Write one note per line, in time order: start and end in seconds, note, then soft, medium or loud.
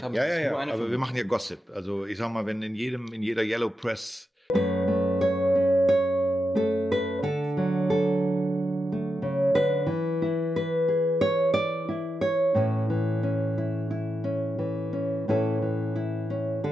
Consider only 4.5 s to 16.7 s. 4.53 7.23 F#2 medium
4.53 4.87 A3 soft
4.53 5.54 C#4 soft
4.53 5.21 B4 medium
4.87 6.54 A3 medium
5.21 5.87 C#5 loud
5.55 6.56 C#4 soft
5.89 6.90 C#5 loud
6.55 7.19 A3 medium
6.55 7.22 A4 medium
6.92 7.23 B4 medium
7.23 9.22 D3 medium
7.23 7.89 A4 medium
7.57 9.85 F#3 medium
7.90 9.55 A4 medium
8.92 9.90 A3 soft
9.22 9.54 C#3 medium
9.55 9.88 D3 medium
9.55 10.54 B4 loud
9.86 12.55 E3 medium
10.22 11.88 E4 medium
10.56 11.21 B4 medium
10.88 12.51 G#4 soft
11.21 11.53 C#5 loud
11.54 12.21 D5 loud
11.89 12.56 E4 medium
12.21 15.27 C#5 medium
12.55 15.23 A2 medium
12.55 12.89 E3 soft
12.55 13.22 C#4 soft
12.55 13.56 E4 soft
12.90 14.57 E3 medium
13.23 14.23 C#4 soft
13.58 13.89 E4 soft
13.91 15.24 E4 soft
14.24 14.92 C#4 soft
14.59 15.28 E3 medium
14.93 15.23 C#4 soft
15.28 16.59 A2 medium
15.28 15.61 E3 soft
15.28 16.29 C#4 soft
15.28 15.94 E4 soft
15.28 16.60 A4 soft
15.62 16.63 E3 soft
15.96 16.59 E4 soft
16.30 16.59 C#4 soft
16.64 16.72 D3 medium
16.64 16.72 A4 medium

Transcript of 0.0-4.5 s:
haben. Ja, ja, ja, aber Vermutung. wir machen ja Gossip. Also ich sag mal, wenn in jedem, in jeder Yellow Press